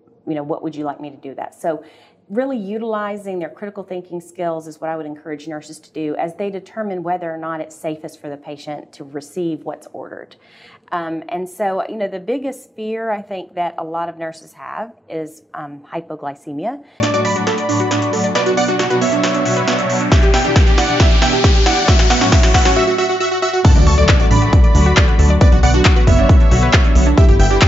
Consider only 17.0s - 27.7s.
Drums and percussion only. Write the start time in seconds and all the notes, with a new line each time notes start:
17.03 snare, closed hi-hat
17.14 closed hi-hat
17.25 open hi-hat
17.36 closed hi-hat
17.47 snare, closed hi-hat
17.58 closed hi-hat
17.69 open hi-hat
17.80 closed hi-hat
17.91 snare, closed hi-hat
18.02 closed hi-hat
18.13 open hi-hat
18.24 closed hi-hat
18.35 snare, closed hi-hat
18.46 closed hi-hat
18.57 open hi-hat
18.68 closed hi-hat
18.79 snare, closed hi-hat
18.90 closed hi-hat
19.01 open hi-hat
19.12 closed hi-hat
19.24 snare, closed hi-hat
19.35 closed hi-hat
19.46 open hi-hat
19.57 closed hi-hat
19.68 snare, closed hi-hat
19.79 closed hi-hat
19.90 open hi-hat
20.01 closed hi-hat
20.12 kick, snare, closed hi-hat
20.23 closed hi-hat
20.34 snare, open hi-hat
20.45 closed hi-hat
20.56 kick, snare, closed hi-hat
20.67 closed hi-hat
20.78 snare, open hi-hat
20.89 closed hi-hat
21.00 kick, snare, closed hi-hat
21.11 closed hi-hat
21.22 snare, open hi-hat
21.33 closed hi-hat
21.44 kick, snare, closed hi-hat
21.55 closed hi-hat
21.66 snare, open hi-hat
21.77 closed hi-hat
21.88 kick, snare, closed hi-hat
21.99 snare, closed hi-hat
22.10 snare, open hi-hat
22.21 snare
22.32 kick, snare, closed hi-hat
22.43 snare, closed hi-hat
22.54 kick, snare, open hi-hat
22.65 snare, closed hi-hat
23.65 kick, closed hi-hat, crash
23.76 closed hi-hat
23.87 open hi-hat
23.98 closed hi-hat
24.09 kick, clap, closed hi-hat
24.20 closed hi-hat
24.31 open hi-hat
24.42 closed hi-hat
24.53 kick, closed hi-hat
24.64 closed hi-hat
24.75 open hi-hat
24.86 closed hi-hat
24.97 kick, clap, closed hi-hat
25.08 closed hi-hat
25.19 open hi-hat
25.30 closed hi-hat
25.41 kick, closed hi-hat
25.52 closed hi-hat
25.63 open hi-hat
25.74 closed hi-hat
25.85 kick, clap, closed hi-hat
25.96 closed hi-hat
26.07 kick, open hi-hat
26.18 closed hi-hat
26.29 kick, closed hi-hat
26.40 closed hi-hat
26.51 open hi-hat
26.73 kick, clap, closed hi-hat
26.84 closed hi-hat
26.95 open hi-hat
27.18 kick, closed hi-hat
27.29 closed hi-hat
27.40 open hi-hat
27.51 closed hi-hat
27.62 kick, clap, closed hi-hat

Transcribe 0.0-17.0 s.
you know what would you like me to do that so really utilizing their critical thinking skills is what I would encourage nurses to do as they determine whether or not it's safest for the patient to receive what's ordered. Um, and so, you know, the biggest fear I think that a lot of nurses have is um, hypoglycemia